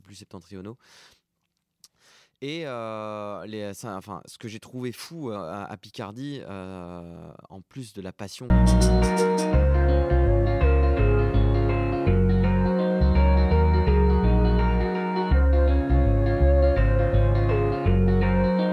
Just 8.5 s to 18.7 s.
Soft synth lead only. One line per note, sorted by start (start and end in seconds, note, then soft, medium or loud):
8.50 8.81 C#5 loud
9.18 9.51 A#4 medium
9.55 10.29 C5 loud
10.27 10.64 C#5 loud
10.63 11.00 A#4 medium
10.98 11.70 G#4 medium
12.06 12.44 A#4 medium
12.43 13.17 C5 loud
13.16 13.51 C#5 loud
13.51 13.88 A#4 loud
13.87 14.59 G#4 medium
15.34 15.66 C5 medium
15.69 16.79 C#5 loud
16.78 17.52 C5 loud
17.50 17.88 G#4 medium
17.86 18.22 A#4 medium
18.22 18.73 C5 loud